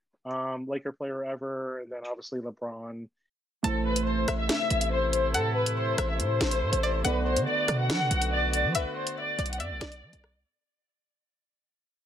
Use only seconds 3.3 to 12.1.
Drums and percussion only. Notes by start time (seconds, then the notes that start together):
3.64 closed hi-hat
3.96 closed hi-hat
4.28 cross-stick, closed hi-hat
4.49 snare, closed hi-hat
4.70 closed hi-hat
4.81 closed hi-hat
5.13 closed hi-hat
5.34 closed hi-hat
5.66 closed hi-hat
5.98 cross-stick, closed hi-hat
6.20 closed hi-hat
6.41 snare, closed hi-hat
6.51 closed hi-hat
6.73 closed hi-hat
7.05 closed hi-hat
7.37 closed hi-hat
7.68 cross-stick, closed hi-hat
7.90 snare, closed hi-hat
8.11 closed hi-hat
8.22 closed hi-hat
8.53 closed hi-hat
8.75 closed hi-hat
9.07 closed hi-hat
9.39 closed hi-hat
9.46 closed hi-hat
9.53 closed hi-hat
9.60 closed hi-hat
9.81 snare, closed hi-hat
9.92 closed hi-hat
10.13 closed hi-hat
10.24 cross-stick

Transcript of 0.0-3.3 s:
um, Laker player ever, and then obviously LeBron